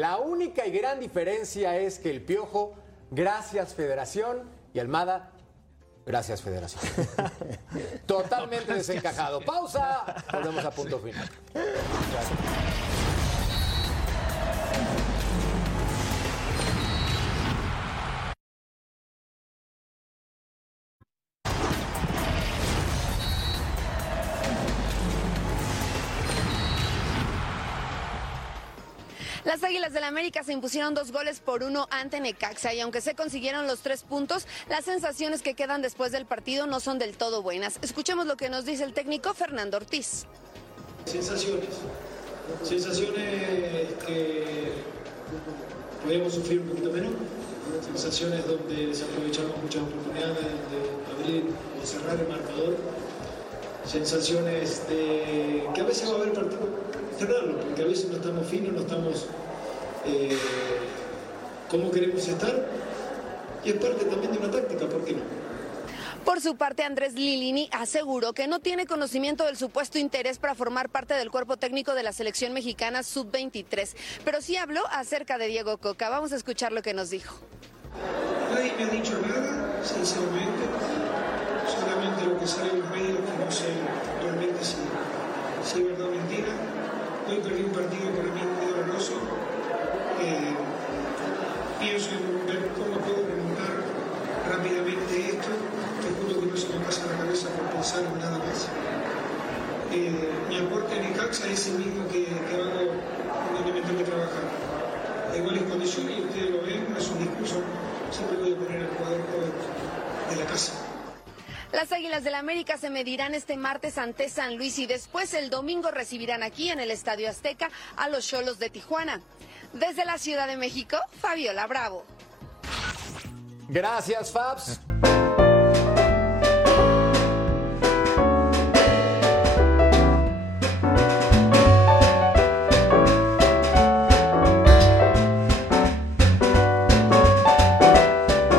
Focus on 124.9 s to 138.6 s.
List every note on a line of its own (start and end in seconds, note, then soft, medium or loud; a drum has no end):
124.90 125.22 A1 medium
125.03 125.23 D#3 medium
125.03 125.23 A3 medium
125.03 125.23 C4 soft
125.03 125.37 D#4 medium
125.03 125.23 F4 medium
125.03 125.37 A4 medium
125.03 125.39 C5 medium
125.03 snare medium
125.03 hi-hat pedal medium
125.25 muted upright bass stroke soft
125.38 126.05 A#1 medium
125.38 126.35 F3 medium
125.38 126.35 A#3 medium
125.38 126.35 D4 medium
125.38 126.05 F4 medium
125.38 125.97 G4 medium
125.38 125.71 D5 loud
125.38 brush sweep soft
125.38 kick soft
125.74 snare medium
125.74 hi-hat pedal soft
125.86 125.95 D#5 medium
125.95 126.63 G4 medium
125.95 126.45 E5 loud
125.95 snare soft
126.08 126.74 F1 medium
126.08 brush sweep soft
126.08 kick soft
126.42 126.65 D5 medium
126.42 snare medium
126.42 hi-hat pedal medium
126.65 127.66 E4 medium
126.65 126.77 G4 medium
126.65 127.65 C#5 medium
126.65 snare medium
126.65 ride medium
126.77 127.43 A1 medium
126.77 127.74 E3 medium
126.77 127.75 A3 medium
126.77 127.75 C#4 medium
126.77 127.75 G4 medium
126.77 brush sweep soft
127.13 snare medium
127.13 hi-hat pedal soft
127.48 128.00 E1 medium
127.48 brush sweep soft
127.48 kick soft
127.82 128.16 E4 medium
127.82 128.15 G4 medium
127.82 128.18 B4 medium
127.82 snare medium
127.82 hi-hat pedal soft
128.04 muted upright bass stroke soft
128.04 snare soft
128.17 128.70 D2 medium
128.17 129.14 D3 medium
128.17 129.14 A3 soft
128.17 129.15 C#4 soft
128.17 129.15 F#4 medium
128.17 128.75 A4 medium
128.17 128.70 C#5 medium
128.17 brush sweep soft
128.17 kick soft
128.52 snare medium
128.52 hi-hat pedal soft
128.74 129.22 A4 medium
128.74 129.41 C#5 medium
128.74 129.23 E5 loud
128.74 muted upright bass stroke soft
128.74 snare medium
128.74 ride medium
128.87 129.30 A2 medium
128.87 brush sweep soft
129.22 129.55 F#4 medium
129.22 129.55 A4 medium
129.22 129.54 D5 medium
129.22 snare medium
129.22 hi-hat pedal medium
129.33 129.44 F#2 medium
129.44 129.55 C2 medium
129.44 snare soft
129.57 130.23 C#2 medium
129.57 130.23 E4 medium
129.57 129.79 G4 medium
129.57 129.77 B4 medium
129.57 brush sweep soft
129.57 kick soft
129.79 129.91 G4 medium
129.79 130.24 B4 medium
129.79 130.79 E5 loud
129.92 130.11 E3 medium
129.92 130.11 B3 medium
129.92 130.11 C#4 medium
129.92 130.11 G4 medium
129.92 snare medium
129.92 hi-hat pedal medium
130.27 130.93 F#2 medium
130.27 brush sweep soft
130.27 kick soft
130.61 snare medium
130.61 hi-hat pedal soft
130.83 130.95 D3 medium
130.83 130.95 B3 medium
130.83 130.95 C#4 medium
130.83 130.95 A4 medium
130.95 131.30 B2 medium
130.95 131.62 D4 medium
130.95 131.53 F#4 medium
130.95 131.48 B4 medium
130.95 brush sweep soft
130.95 kick soft
130.95 snare soft
131.08 snare soft
131.20 snare soft
131.31 131.65 A2 medium
131.31 kick soft
131.31 snare medium
131.31 hi-hat pedal medium
131.52 131.64 D3 medium
131.52 131.64 B3 medium
131.52 131.64 C#4 medium
131.52 132.19 F#4 medium
131.52 131.64 A4 medium
131.52 131.88 C#5 medium
131.52 snare medium
131.52 ride medium
131.66 131.99 G2 medium
131.66 brush sweep soft
131.88 132.33 C#5 medium
131.88 132.33 D5 medium
131.88 132.23 A5 loud
132.01 132.34 F#2 medium
132.01 kick soft
132.01 snare medium
132.01 hi-hat pedal medium
132.21 132.26 F#5 medium
132.35 132.69 E2 medium
132.35 132.91 G4 medium
132.35 133.02 B4 medium
132.35 132.67 E5 loud
132.35 brush sweep soft
132.35 kick soft
132.35 snare soft
132.68 133.04 B1 medium
132.68 132.92 D5 medium
132.68 kick soft
132.68 snare medium
132.68 hi-hat pedal medium
132.90 133.04 E3 medium
132.90 133.04 A3 medium
132.90 133.04 C#4 medium
132.90 133.59 E4 medium
132.90 133.04 G4 medium
132.90 133.35 C#5 medium
133.05 133.39 A1 medium
133.05 brush sweep soft
133.05 kick soft
133.05 snare soft
133.39 133.74 C#2 medium
133.39 133.73 G4 medium
133.39 133.73 C#5 medium
133.39 133.72 E5 loud
133.39 kick soft
133.39 snare medium
133.39 hi-hat pedal medium
133.62 snare soft
133.73 134.08 D2 medium
133.73 134.10 A4 medium
133.73 134.10 C#5 medium
133.73 134.07 F#5 medium
133.73 brush sweep soft
133.73 kick soft
133.73 snare soft
134.08 134.43 E2 medium
134.08 134.66 A4 medium
134.08 134.41 C#5 medium
134.08 134.45 F#5 medium
134.08 kick soft
134.08 snare medium
134.08 hi-hat pedal medium
134.32 134.43 E3 medium
134.32 134.44 C#4 medium
134.32 134.44 D4 medium
134.32 134.44 F#4 medium
134.42 134.78 F#2 medium
134.42 135.11 E4 medium
134.42 134.66 F#4 medium
134.42 134.64 C#5 medium
134.42 brush sweep soft
134.42 kick soft
134.42 snare soft
134.65 135.12 F#4 medium
134.65 135.11 A4 medium
134.65 135.01 D5 loud
134.65 kick medium
134.65 crash medium
134.79 135.13 G2 medium
134.79 hi-hat pedal medium
134.99 135.67 G4 medium
134.99 135.67 C5 medium
134.99 135.66 E5 medium
135.14 135.48 A2 medium
135.14 brush sweep soft
135.14 kick soft
135.14 snare soft
135.49 135.69 E2 medium
135.49 kick soft
135.49 snare medium
135.49 hi-hat pedal soft
135.70 135.82 F#3 medium
135.70 135.82 C4 medium
135.70 135.83 D4 medium
135.70 135.83 A4 medium
135.70 muted upright bass stroke soft
135.70 snare medium
135.84 136.18 D2 medium
135.84 brush sweep soft
135.84 kick soft
135.84 snare soft
136.19 136.39 F#2 medium
136.19 kick soft
136.19 snare medium
136.19 hi-hat pedal medium
136.40 136.52 G3 medium
136.40 136.52 B3 medium
136.40 136.52 F#4 medium
136.40 136.52 B4 medium
136.40 muted upright bass stroke soft
136.40 snare soft
136.54 136.88 G2 medium
136.54 137.20 D4 medium
136.54 137.09 F#4 medium
136.54 137.07 B4 medium
136.54 brush sweep soft
136.54 kick soft
136.54 snare soft
136.89 137.23 A2 loud
136.89 kick soft
136.89 snare medium
136.89 hi-hat pedal medium
137.10 137.22 G3 medium
137.10 137.22 B3 medium
137.10 137.22 F#4 medium
137.10 137.22 A4 medium
137.10 137.47 C#5 loud
137.10 snare soft
137.24 137.44 G2 medium
137.24 brush sweep soft
137.24 kick soft
137.24 snare soft
137.35 snare soft
137.45 137.91 D5 medium
137.45 137.79 F#5 medium
137.45 137.81 A5 loud
137.45 muted upright bass stroke soft
137.45 snare soft
137.58 137.79 F#2 medium
137.58 kick soft
137.58 snare medium
137.58 hi-hat pedal medium
137.80 137.92 E3 medium
137.80 137.92 G3 medium
137.80 137.92 D4 medium
137.80 137.92 F#4 medium
137.80 137.93 F#5 loud
137.80 muted upright bass stroke soft
137.80 snare soft
137.94 138.27 E2 medium
137.94 138.51 G4 medium
137.94 138.58 B4 medium
137.94 138.26 E5 loud
137.94 brush sweep soft
137.94 kick soft
137.94 snare soft
138.28 138.58 C#2 medium
138.28 138.51 D5 medium
138.28 kick soft
138.28 snare medium
138.28 hi-hat pedal medium
138.50 138.58 D#3 medium
138.50 138.58 G3 medium
138.50 138.58 C#4 medium
138.50 138.58 F4 medium
138.50 138.58 G4 medium
138.50 138.58 C#5 medium
138.50 snare soft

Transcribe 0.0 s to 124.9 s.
La única y gran diferencia es que el Piojo, gracias Federación, y Almada, gracias Federación. Totalmente desencajado. Pausa. Volvemos a punto final. Las Águilas del América se impusieron dos goles por uno ante Necaxa y aunque se consiguieron los tres puntos, las sensaciones que quedan después del partido no son del todo buenas. Escuchemos lo que nos dice el técnico Fernando Ortiz. Sensaciones. Sensaciones que podíamos sufrir un poquito menos. Sensaciones donde desaprovechamos muchas oportunidades de abrir o cerrar el marcador. Sensaciones que a veces va a haber partido cerrarlo, porque a veces no estamos finos, no estamos eh, como queremos estar. Y es parte también de una táctica, ¿por qué no? Por su parte, Andrés Lilini aseguró que no tiene conocimiento del supuesto interés para formar parte del cuerpo técnico de la selección mexicana sub-23, pero sí habló acerca de Diego Coca. Vamos a escuchar lo que nos dijo. Nadie me ha dicho nada, sinceramente. Solamente lo que sale en los medios, que no sé realmente si, si es verdad o mentira. Hoy perdí un partido para mí muy doloroso. Eh, pienso en cómo puedo remontar rápidamente esto. Te juro que no se me pasa la cabeza por pensar en nada más. Eh, mi aporte en Icaxa es el mismo que, que hago cuando me tengo que trabajar a iguales condiciones y ustedes lo ven, es un discurso, siempre voy a poner al jugador de la casa. Las Águilas del América se medirán este martes ante San Luis y después el domingo recibirán aquí en el Estadio Azteca a los Cholos de Tijuana. Desde la Ciudad de México, Fabiola Bravo. Gracias, Fabs.